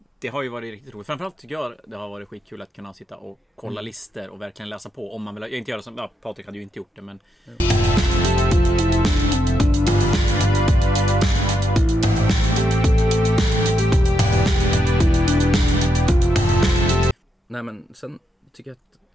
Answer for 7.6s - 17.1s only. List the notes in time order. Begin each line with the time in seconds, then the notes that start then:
Already playing: F1 F3 C4 F4 A4 E5
7.70 closed hi-hat, mid tom
7.84 closed hi-hat
7.97 kick, snare, closed hi-hat
8.11 closed hi-hat
8.25 G4, closed hi-hat
8.38 closed hi-hat
8.51 F4, kick, closed hi-hat
8.65 closed hi-hat
8.79 E4, closed hi-hat
8.92 closed hi-hat
9.05 D4, kick, snare, closed hi-hat
9.20 closed hi-hat
9.32 C4, closed hi-hat
9.47 closed hi-hat
9.60 G1 G3 D4 F4 B4, kick, closed hi-hat
9.74 closed hi-hat
9.87 F4, closed hi-hat, mid tom
10.00 closed hi-hat
10.13 kick, snare, closed hi-hat
10.28 closed hi-hat
10.41 closed hi-hat, mid tom
10.55 closed hi-hat
10.68 kick, closed hi-hat
10.82 closed hi-hat
10.95 closed hi-hat
11.08 closed hi-hat
11.21 kick, snare, closed hi-hat
11.35 closed hi-hat
11.49 closed hi-hat
11.62 closed hi-hat
11.76 A1 A3 C4 E4 G4, kick, closed hi-hat
11.89 closed hi-hat
12.03 closed hi-hat, mid tom
12.16 closed hi-hat
12.29 kick, snare, closed hi-hat
12.44 closed hi-hat
12.56 G4, closed hi-hat
12.71 closed hi-hat
12.84 A4, kick, closed hi-hat
12.98 closed hi-hat
13.11 closed hi-hat
13.25 closed hi-hat
13.38 A4, kick, snare, closed hi-hat
13.52 closed hi-hat
13.66 closed hi-hat
13.78 G4, closed hi-hat
13.92 E1 E3 B3 D4, kick, closed hi-hat
14.05 closed hi-hat
14.19 closed hi-hat, mid tom
14.33 G4, closed hi-hat
14.46 kick, snare, closed hi-hat
14.60 closed hi-hat
14.73 closed hi-hat, mid tom
14.87 closed hi-hat
15.00 E4, kick, closed hi-hat
15.14 closed hi-hat
15.27 D4, closed hi-hat
15.40 closed hi-hat
15.54 kick, snare, closed hi-hat
15.68 closed hi-hat
15.81 closed hi-hat
15.95 closed hi-hat
16.08 F1 F3 C4 F4 A4 E5, kick, closed hi-hat
16.22 closed hi-hat
16.36 closed hi-hat, mid tom
16.49 closed hi-hat
16.63 kick, snare, closed hi-hat
16.76 closed hi-hat
16.89 G4, closed hi-hat
17.03 closed hi-hat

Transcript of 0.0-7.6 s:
det har ju varit riktigt roligt. Framförallt tycker jag det har varit skitkul att kunna sitta och kolla Mm. listor och verkligen läsa på. Om man vill. Jag inte göra som, ja, Patrik hade ju inte gjort det men.